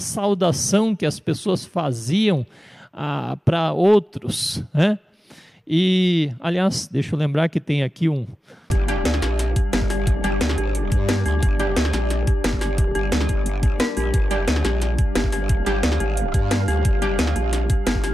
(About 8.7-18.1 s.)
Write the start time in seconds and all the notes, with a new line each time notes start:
Already playing: G3 D4
8.71 G1 G4 D5, kick, closed hi-hat
8.88 G3 D4 G4, closed hi-hat
9.05 D2 D5, snare, closed hi-hat
9.14 snare
9.22 A#1 G4, snare, closed hi-hat
9.39 snare, closed hi-hat
9.56 G4, kick, closed hi-hat
9.73 G1 G4, snare, closed hi-hat
9.82 kick
9.90 G4, snare, open hi-hat
10.07 G4, kick, closed hi-hat
10.24 G1 G3 D4 G4, closed hi-hat
10.41 D2 D5, snare, closed hi-hat
10.49 snare
10.58 G#1 G4, closed hi-hat
10.75 closed hi-hat
10.92 G2 G4, kick, closed hi-hat
11.09 G4, snare, closed hi-hat
11.26 D2 G4, open hi-hat
11.43 G1 G4, kick, closed hi-hat
11.59 G3 D4 G4, closed hi-hat
11.76 D2 D5, snare, closed hi-hat
11.85 snare
11.93 A#1 G4, snare, closed hi-hat
12.10 snare, closed hi-hat
12.27 G4, kick, closed hi-hat
12.44 G1 G4, snare, closed hi-hat
12.53 kick
12.61 G4, snare, open hi-hat
12.78 G4, kick, closed hi-hat
12.95 G1 G4, closed hi-hat
13.12 D2 D5, snare, closed hi-hat
13.21 snare
13.29 G1 G4, kick, closed hi-hat
13.46 closed hi-hat
13.63 G4, kick, closed hi-hat
13.80 A#4, snare, closed hi-hat
13.97 A#1 G4, open hi-hat
14.14 G1 G4 F5, kick, closed hi-hat
14.31 G3 D4 G4, closed hi-hat
14.48 D2 D5, snare, closed hi-hat
14.56 snare
14.65 A#1 G4, snare, closed hi-hat
14.82 snare, closed hi-hat
14.99 G4, kick, closed hi-hat
15.15 G1 G4, snare, closed hi-hat
15.24 kick
15.32 G4, snare, open hi-hat
15.49 G4, kick, closed hi-hat
15.66 G1 G3 D4 G4, closed hi-hat
15.83 D2 D5, snare, closed hi-hat
15.92 snare
16.00 G#1 G4, closed hi-hat
16.17 closed hi-hat
16.34 G2 G4, kick, closed hi-hat
16.51 G4, snare, closed hi-hat
16.68 D2 G4, open hi-hat
16.85 G1 G4, kick, closed hi-hat
17.02 G3 D4 G4, closed hi-hat
17.19 D2 D5, snare, closed hi-hat
17.27 snare
17.36 A#1 G4, closed hi-hat
17.53 snare, closed hi-hat
17.70 G4, kick, closed hi-hat
17.87 G1 G4, snare, closed hi-hat
17.95 kick
18.04 G4, snare, open hi-hat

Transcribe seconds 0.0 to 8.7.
saudação que as pessoas faziam ah, para outros. Né? E, aliás, deixa eu lembrar que tem aqui um.